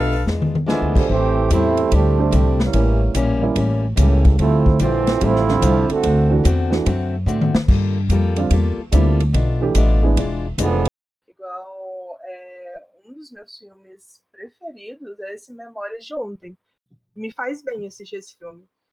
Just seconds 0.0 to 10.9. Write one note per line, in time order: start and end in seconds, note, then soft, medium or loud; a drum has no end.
0.00 0.23 B1 medium
0.00 0.14 B2 medium
0.00 0.14 A3 medium
0.00 0.14 D4 medium
0.00 0.23 D4 medium
0.00 0.14 F4 medium
0.00 0.24 A4 medium
0.00 0.24 B4 medium
0.00 0.24 F5 loud
0.12 open hi-hat soft
0.26 0.77 E2 medium
0.26 0.55 E3 soft
0.26 0.55 G#3 soft
0.26 0.56 D4 soft
0.26 0.56 F4 soft
0.26 snare soft
0.42 high tom medium
0.55 high tom medium
0.66 1.06 D3 medium
0.66 0.95 E3 medium
0.66 1.07 F3 medium
0.66 0.95 G#3 medium
0.66 1.06 G#3 medium
0.66 1.06 B3 medium
0.66 0.96 D4 medium
0.66 1.09 F4 medium
0.66 0.96 F4 medium
0.66 1.09 D5 medium
0.66 1.09 E5 medium
0.66 1.09 G#5 medium
0.66 snare medium
0.82 0.94 D2 medium
0.95 1.08 A#1 medium
0.95 1.08 A3 medium
0.95 1.08 D4 medium
0.95 1.08 G4 medium
0.95 1.09 C5 medium
0.95 kick medium
0.95 crash medium
1.09 1.49 A1 medium
1.09 1.37 A2 soft
1.09 1.48 E3 medium
1.09 1.38 G3 soft
1.09 1.48 A3 medium
1.09 1.48 C4 loud
1.09 1.38 C4 soft
1.09 1.38 E4 medium
1.09 1.48 G4 loud
1.09 kick soft
1.50 1.90 E2 medium
1.50 1.79 A2 medium
1.50 1.79 G3 medium
1.50 1.92 G3 medium
1.50 1.92 A3 loud
1.50 1.92 C4 loud
1.50 1.79 C4 medium
1.50 1.79 E4 medium
1.50 1.92 E4 loud
1.50 kick soft
1.50 hi-hat pedal medium
1.50 ride medium
1.77 ride soft
1.90 2.32 D2 medium
1.90 2.19 A2 medium
1.90 2.20 G3 medium
1.90 2.60 G3 medium
1.90 2.61 A3 medium
1.90 2.20 C4 medium
1.90 2.60 C4 medium
1.90 2.61 D4 loud
1.90 2.20 E4 medium
1.90 kick soft
1.90 ride medium
2.19 2.31 A3 medium
2.19 2.31 D4 medium
2.19 2.32 G4 medium
2.19 2.32 C5 medium
2.31 2.73 C2 loud
2.31 2.60 A2 medium
2.31 2.61 G3 medium
2.31 2.61 C4 medium
2.31 2.61 E4 medium
2.31 kick soft
2.31 hi-hat pedal medium
2.31 ride medium
2.60 3.13 E3 medium
2.60 3.13 G3 medium
2.60 3.13 A#3 medium
2.60 3.13 C#4 medium
2.60 snare medium
2.73 3.14 A1 medium
2.73 3.02 A2 soft
2.73 2.98 G3 soft
2.73 3.02 G3 soft
2.73 2.99 A#3 soft
2.73 3.03 A#3 soft
2.73 2.98 C#4 soft
2.73 3.03 C#4 medium
2.73 2.99 E4 medium
2.73 kick soft
2.73 ride medium
3.14 3.55 A#1 loud
3.14 3.43 A2 medium
3.14 3.44 G3 medium
3.14 3.44 A#3 medium
3.14 3.44 C#4 medium
3.14 kick soft
3.14 hi-hat pedal medium
3.14 ride medium
3.42 3.55 G3 medium
3.42 3.55 A#3 medium
3.42 3.55 C#4 medium
3.42 3.55 E4 medium
3.55 3.96 A1 medium
3.55 3.84 A2 medium
3.55 3.84 G3 medium
3.55 3.85 A#3 medium
3.55 3.86 C#4 medium
3.55 kick soft
3.55 ride medium
3.96 4.37 C#2 loud
3.96 4.25 A2 medium
3.96 4.35 C#3 medium
3.96 4.36 E3 medium
3.96 4.26 G3 medium
3.96 4.36 G3 medium
3.96 4.36 A3 medium
3.96 4.26 A#3 medium
3.96 4.26 C#4 medium
3.96 kick soft
3.96 hi-hat pedal medium
3.96 ride medium
4.25 kick medium
4.25 ride soft
4.38 4.79 D2 medium
4.38 4.67 D3 soft
4.38 4.77 F3 medium
4.38 4.68 G3 soft
4.38 4.77 A3 medium
4.38 4.77 C4 medium
4.38 4.68 C4 soft
4.38 4.77 E4 loud
4.38 4.69 F4 soft
4.38 kick soft
4.38 ride medium
4.66 kick medium
4.79 5.20 A#1 loud
4.79 5.08 D3 medium
4.79 5.22 E3 medium
4.79 5.22 F3 medium
4.79 5.08 G3 medium
4.79 5.22 A3 medium
4.79 5.09 C4 medium
4.79 5.21 C4 loud
4.79 5.09 F4 medium
4.79 kick soft
4.79 hi-hat pedal medium
4.79 ride medium
5.07 snare medium
5.07 ride medium
5.20 5.61 A1 medium
5.20 5.49 D3 soft
5.20 5.90 F3 loud
5.20 5.49 G3 medium
5.20 5.89 A3 medium
5.20 5.50 C4 medium
5.20 5.90 C4 loud
5.20 5.90 E4 loud
5.20 5.50 F4 soft
5.20 kick soft
5.20 ride medium
5.36 snare soft
5.48 6.01 D3 medium
5.48 6.01 G3 medium
5.48 6.01 C4 medium
5.48 6.02 E4 medium
5.48 snare soft
5.61 5.87 C2 loud
5.61 5.90 D3 medium
5.61 5.91 G3 medium
5.61 5.91 C4 medium
5.61 5.91 F4 medium
5.61 kick soft
5.61 hi-hat pedal medium
5.61 ride medium
5.90 6.42 D3 medium
5.90 6.42 A3 medium
5.90 6.42 C4 medium
5.90 6.41 F#4 loud
5.90 muted upright bass stroke soft
5.90 ride soft
6.03 6.44 D2 loud
6.03 6.32 D3 soft
6.03 6.32 A3 medium
6.03 6.32 C4 medium
6.03 6.33 F#4 soft
6.03 kick soft
6.03 ride medium
6.30 6.43 E3 medium
6.30 6.43 A3 medium
6.30 6.43 D4 medium
6.30 6.44 F#4 medium
6.44 6.85 E2 loud
6.44 6.73 D3 medium
6.44 6.73 A3 medium
6.44 6.73 C4 medium
6.44 6.74 F#4 medium
6.44 kick soft
6.44 hi-hat pedal medium
6.44 ride medium
6.70 6.84 E3 medium
6.70 6.84 A3 medium
6.70 6.84 D4 soft
6.70 6.85 F#4 medium
6.70 snare soft
6.85 7.26 F#2 medium
6.85 7.14 D3 medium
6.85 7.15 A3 medium
6.85 7.15 C4 medium
6.85 7.15 F#4 medium
6.85 kick soft
6.85 ride medium
7.26 7.52 A2 medium
7.26 7.55 D3 medium
7.26 7.56 A3 medium
7.26 7.56 C4 medium
7.26 7.56 F#4 medium
7.26 hi-hat pedal medium
7.41 high tom medium
7.54 muted upright bass stroke soft
7.54 snare medium
7.68 8.09 G2 loud
7.68 7.97 G3 soft
7.68 7.98 A#3 medium
7.68 7.98 F4 medium
7.68 7.99 A4 medium
7.68 kick medium
7.68 crash medium
8.09 8.50 F2 medium
8.09 8.39 G3 medium
8.09 8.39 A#3 medium
8.09 8.40 F4 medium
8.09 8.40 A4 medium
8.09 kick soft
8.09 hi-hat pedal medium
8.09 ride medium
8.36 8.50 D3 medium
8.36 8.50 G3 medium
8.36 8.50 C4 medium
8.36 8.51 F4 medium
8.36 ride soft
8.50 8.76 E2 medium
8.50 8.80 G3 medium
8.50 8.80 A#3 medium
8.50 8.81 F4 medium
8.50 8.81 A4 medium
8.50 kick soft
8.50 ride medium
8.78 muted upright bass stroke soft
8.92 9.33 D2 loud
8.92 9.16 D3 medium
8.92 9.17 G3 medium
8.92 9.21 G3 medium
8.92 9.21 A#3 medium
8.92 9.17 C4 medium
8.92 9.18 E4 medium
8.92 9.22 F4 medium
8.92 9.22 A4 medium
8.92 kick soft
8.92 hi-hat pedal medium
8.92 ride medium
9.20 ride medium
9.33 9.74 B1 medium
9.33 9.62 B2 soft
9.33 9.63 A3 medium
9.33 9.63 D4 medium
9.33 9.63 F4 medium
9.33 kick soft
9.33 ride medium
9.61 9.74 E3 medium
9.61 9.74 A3 medium
9.61 9.74 D4 medium
9.61 9.75 G4 medium
9.75 10.15 A1 loud
9.75 10.04 B2 medium
9.75 10.04 A3 medium
9.75 10.05 D4 medium
9.75 10.05 F4 medium
9.75 kick soft
9.75 hi-hat pedal medium
9.75 ride medium
10.03 10.15 G#3 medium
10.03 10.16 B3 medium
10.03 10.16 D4 medium
10.03 10.16 E4 medium
10.17 10.57 E1 medium
10.17 10.45 E3 medium
10.17 10.45 G#3 medium
10.17 10.46 D4 medium
10.17 10.47 F4 medium
10.17 kick soft
10.17 ride medium
10.58 10.88 F1 medium
10.58 10.88 D3 medium
10.58 10.86 E3 medium
10.58 10.88 F3 medium
10.58 10.87 G#3 medium
10.58 10.88 G#3 medium
10.58 10.88 B3 loud
10.58 10.87 D4 medium
10.58 10.87 F4 medium
10.58 kick soft
10.58 hi-hat pedal medium
10.58 ride medium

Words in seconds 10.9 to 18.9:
Igual é, um dos meus filmes preferidos é esse Memórias de Ontem. Me faz bem assistir esse filme.